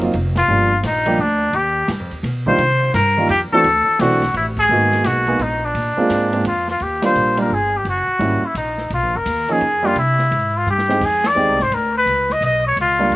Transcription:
Already playing: F#1
0.01 F#3 A#3 C4 D#4 F4, ride
0.14 F1, ride
0.36 F4, snare, ride
0.48 G1 F3 G3 A#3 D4 F4
0.83 A#1 D#4, snare, hi-hat pedal, ride
1.06 F3 G3 A#3 D4 G4, ride
1.18 D2 D4
1.53 D#2 G4, ride
1.88 G2, snare, hi-hat pedal, ride
2.00 F2
2.11 D#2, ride
2.23 B2, snare, ride
2.46 D#3 G3 A#3 D4 F4 C5, kick
2.58 C3, ride
2.94 G2 A#4, snare, hi-hat pedal, ride
3.17 D#3 G3 A#3 D4 F4
3.29 F2 G4, ride
3.52 E3 A3 C4 D4 F#4 A4, muted upright bass stroke
3.64 D2, ride
3.87 muted upright bass stroke
3.99 B1 E3 A3 C4 D4 F#4, snare, hi-hat pedal, ride
4.11 snare
4.22 snare, ride
4.34 A1 E4, ride
4.57 G#4, kick, crash
4.69 G#1 G#3 A#3 B3 D#4 F#4
4.92 snare
5.04 B1 F#4, snare, hi-hat pedal, ride
5.27 G#3 A#3 B3 D#4 G#4, ride
5.39 A#1 D#4, ride
5.65 D4
5.74 A#2, ride
5.97 G#3 A#3 C4 D4 F4, muted upright bass stroke
6.10 G#2, snare, hi-hat pedal, ride
6.32 G#3 A#3 C4 D4 F4, ride
6.44 F2 F4, ride
6.68 F4, snare
6.80 D#2 G4, ride
7.02 G3 A#3 D4 F4 C5, snare, ride
7.15 A#1, hi-hat pedal
7.37 G3 A#3 D4 F4 A#4, ride
7.50 G1 G#4
7.77 G4
7.85 F#1, ride
7.89 F#4
8.07 muted upright bass stroke
8.19 G#1 G3 A#3 C#4 E4, ride
8.42 E4, muted upright bass stroke
8.55 A#1 D#4, hi-hat pedal, ride
8.78 snare
8.90 B1 F4, ride
9.03 A#1
9.15 F#1 A#4
9.26 D#2, hi-hat pedal, ride
9.48 F3 A#3 C#4 D#4 G#4, ride
9.61 F2, ride
9.83 G3 A#3 D4 F4 G4, snare
9.96 C3 E4, ride
10.19 snare
10.31 G#2, ride
10.57 F4
10.66 G2 G4, hi-hat pedal
10.78 snare
10.88 G#3 C4 D#4 G4, snare
11.01 F2 G#4, kick, crash
11.24 D5, snare, ride
11.35 D#2 G#3 C4 D#4 G4, hi-hat pedal
11.48 C2
11.59 G#1 C5, snare
11.71 D2 A#4, ride
11.98 B4
12.06 C#2, ride
12.29 D#5, snare
12.41 B1, hi-hat pedal, ride
12.45 D#5
12.67 C#5
12.76 C#2, ride
12.81 F4
12.99 G3 A#3 D4 F4
13.11 D#2, ride

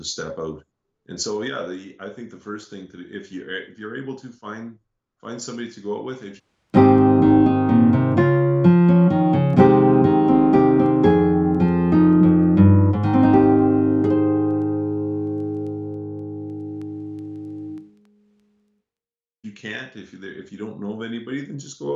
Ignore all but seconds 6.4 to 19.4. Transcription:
6.74 G#2 D#3 C4 D#4 G4
7.22 D#3
7.46 D#4
7.69 A#2
7.93 C3
8.17 C#3 F4
8.64 F3
8.88 C#4
9.10 D#3
9.33 C#3
9.56 C3 D#3 G#3 C4 G4
10.04 D#3
10.28 C4
10.53 C3 G4
10.79 C4
11.03 F2 G#4
11.60 F3
11.92 D#4
12.23 F2
12.57 G2
12.93 G#2
13.03 D#3
13.13 C4
13.23 D#4
13.33 G4
14.04 G#4
14.10 C5

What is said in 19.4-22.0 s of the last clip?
you can't, if you if you don't know of anybody, then just go